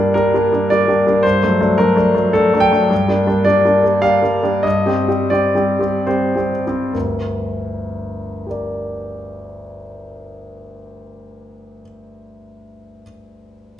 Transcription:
Already playing: G2 G3 A#3 D4 D5
0.14 G3 A#3 D4 A#4
0.34 G3 A#3 D4
0.53 G3 A#3 D4
0.70 G3 A#3 D4 D5
0.88 G3 A#3 D4
1.07 G3 A#3 D4
1.23 G2 C5
1.43 F#3 A3 D4
1.60 F#3 A3 D4
1.78 F#3 A3 D4 A#4
1.96 F#3 A3 D4
2.14 F#3 A3 D4
2.33 F#3 A3 D4 A4
2.53 F#3 A3 D4
2.60 G5
2.71 F#3 A3 D4
2.90 G2
3.08 G3 A#3 D4
3.27 G3 A#3 D4
3.44 G3 A#3 D4 D5
3.65 G3 A#3 D4
3.84 G3 A#3 D4
4.02 G3 A#3 D4 F5
4.22 G3 A#3 D4
4.43 G3 A#3 D4
4.63 G2 D#5
4.86 G3 C4 G4
5.08 G3 C4 G4
5.30 G3 C4 G4 D5
5.55 G3 C4 G4
5.79 G3 C4 G4
6.07 G3 C4 G4 C5
6.36 G3 C4 G4
6.67 G3 C4 G4
6.93 G1 D2 A#4
8.47 G4 A#4 D5

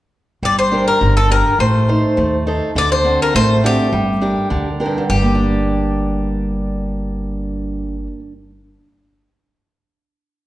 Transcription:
0.43 G1 G3 D5
0.59 C5
0.71 D4 G4 A#4
0.88 A#4
1.01 G1 D3
1.17 A4
1.30 D4 G4 A#4
1.59 A1 A3 C5
1.88 D#4 A4 C5
2.17 D#2 A3
2.47 D#4 A4 C5
2.75 D2 D3 D5
2.92 C5
3.04 C4 D4 F#4
3.22 A#4
3.34 A1 A3 C5
3.64 C4 D4 F#4 G4
3.93 G1 G3
4.21 D4 G4 A#4
4.50 D2 D3
4.80 D4 G4 A#4
4.86 G2
4.98 D3
5.09 G1 G3 G4
5.22 A#3
5.35 D4

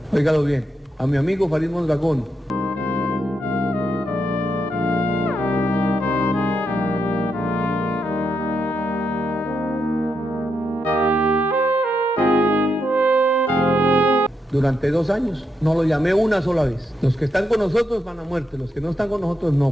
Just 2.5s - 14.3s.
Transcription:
Already playing: C2 D#3 G#3 D#4 C5
2.75 C2 D#3 G#3 F4 C5
3.08 D#3 G#3 F4
3.40 C2 D#3 G#3 F4 F5
3.73 D#3 G#3 F4 D#5
4.06 A#1 D3 G#3 F4 D5
4.39 D3 G#3 F4
4.71 A#1 D3 G#3 F4 F5
5.04 D3 G#3 F4
5.35 C2 D#3 G3 D#4 G4
5.68 D#3 G3 D#4
6.00 C2 D#3 G3 D#4 C5
6.33 D#3 G3 D#4 G#4
6.66 A#1 D#3 G3 A#3 G4
7.00 D#3 G3 A#3
7.33 A#1 D3 G#3 A#3 F4
7.68 D3 G#3 A#3
8.03 D#2 D#3 G3 A#3 D#4
8.38 D#3 G3 A#3
8.73 D#2 D#3 G3 A#3
9.09 D#3 A#3
9.44 D#2 D#3 A#3 C4
9.80 D#3 A#3
10.15 D#2 D#3 G#3 A#3
10.51 D#3 A#3
10.85 D#2 A#3 G4 D#5
11.52 C5
11.84 A#4
12.17 G#1 C4 F4 G#4 D#5
12.49 D#4
12.82 C4 C5
13.48 F1 C4 G#4 F5

